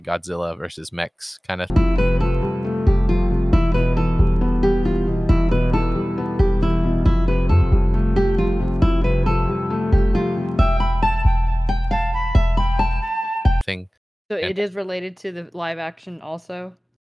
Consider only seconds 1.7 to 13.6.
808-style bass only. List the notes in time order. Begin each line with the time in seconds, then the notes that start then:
1.76 F1
2.87 F1
3.53 E1
4.19 E1
5.29 E1
6.40 E1
7.06 F1
7.50 F2
7.61 F1
7.72 F1
8.82 F1
9.92 F1
10.59 E1
11.25 E1
12.35 E1
13.46 E1